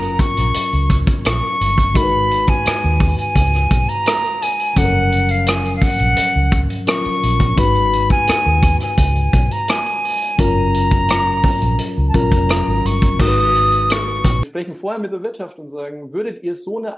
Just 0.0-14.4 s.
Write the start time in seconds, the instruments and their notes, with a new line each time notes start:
Already playing: fingered electric bass F#1, tine electric piano F#3 C#4 F4 A#4, flute A#5
0.03 closed hi-hat
0.19 flute C#6, muted fingered electric bass stroke, kick, closed hi-hat
0.37 fingered electric bass A#1, cross-stick, closed hi-hat
0.54 closed hi-hat
0.73 fingered electric bass C#2, closed hi-hat
0.90 kick, closed hi-hat
1.07 kick, closed hi-hat
1.25 fingered electric bass A#1, flute C#6, cross-stick, closed hi-hat
1.61 fingered electric bass G1, closed hi-hat
1.78 kick, closed hi-hat
1.94 fingered electric bass G#1, tine electric piano G#3 D#4 F#4 A#4, flute B5, kick, closed hi-hat
2.03 tine electric piano B4
2.31 closed hi-hat
2.47 flute G#5, kick, closed hi-hat
2.65 muted fingered electric bass stroke, cross-stick, closed hi-hat
2.84 fingered electric bass D#2
3.00 kick, open hi-hat
3.18 flute G#5, closed hi-hat
3.35 fingered electric bass C#2, kick, closed hi-hat
3.53 cross-stick, closed hi-hat
3.71 fingered electric bass B1, kick, closed hi-hat
3.89 flute A#5, closed hi-hat
4.06 cross-stick, closed hi-hat
4.24 closed hi-hat
4.42 flute G#5, closed hi-hat
4.60 closed hi-hat
4.76 fingered electric bass F#1, tine electric piano F3 F#3 C#4 A4, flute F#5, kick, closed hi-hat
4.84 tine electric piano A#4
5.12 closed hi-hat
5.29 flute F5, closed hi-hat
5.47 flute G#5, cross-stick, closed hi-hat
5.65 closed hi-hat
5.76 flute F5
5.82 flute F#5, muted fingered electric bass stroke, kick, open hi-hat
5.99 fingered electric bass A#1, closed hi-hat
6.16 muted fingered electric bass stroke, closed hi-hat
6.36 fingered electric bass C#2
6.52 kick, closed hi-hat
6.70 closed hi-hat
6.87 tine electric piano F#3 C#4 F4 A#4, flute C#6, cross-stick, closed hi-hat
7.05 muted fingered electric bass stroke, closed hi-hat
7.23 fingered electric bass A#1, closed hi-hat
7.40 kick, closed hi-hat
7.56 fingered electric bass G#1, tine electric piano G#3 D#4 F#4 B4, flute B5, kick, closed hi-hat
7.75 closed hi-hat
7.93 closed hi-hat
8.10 flute G#5, kick, closed hi-hat
8.27 muted fingered electric bass stroke, cross-stick, closed hi-hat
8.46 fingered electric bass D#2
8.63 kick, closed hi-hat
8.80 flute G#5, cross-stick, closed hi-hat
8.97 fingered electric bass C#2, kick, closed hi-hat
9.15 closed hi-hat
9.33 fingered electric bass B1, kick, closed hi-hat
9.51 flute A#5, closed hi-hat
9.68 flute G#5, cross-stick, closed hi-hat
9.86 closed hi-hat
10.05 open hi-hat
10.22 closed hi-hat
10.38 fingered electric bass F#1, tine electric piano F#3 C#4 F4 A#4, flute A#5, kick, closed hi-hat
10.74 closed hi-hat
10.91 kick, closed hi-hat
11.09 cross-stick, closed hi-hat
11.44 muted fingered electric bass stroke, kick, open hi-hat
11.62 fingered electric bass A#1, closed hi-hat
11.79 closed hi-hat
11.98 fingered electric bass C#2
12.09 flute A5
12.14 fingered electric bass A#1, tine electric piano F#3 C#4 F4 A#4, flute A#5, kick, closed hi-hat
12.32 fingered electric bass F1, kick, closed hi-hat
12.49 cross-stick, closed hi-hat
12.68 fingered electric bass G#1
12.85 fingered electric bass G1, flute C#6, closed hi-hat
13.02 kick, closed hi-hat
13.19 fingered electric bass G#1, tine electric piano G#3 D#4 F#4 A#4, flute D#6, kick, crash
13.28 tine electric piano B4
13.55 closed hi-hat
13.72 closed hi-hat
13.90 flute C#6, cross-stick, closed hi-hat
14.25 fingered electric bass A#1, kick, closed hi-hat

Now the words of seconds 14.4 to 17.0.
sprechen vorher mit der Wirtschaft und sagen, würdet ihr so eine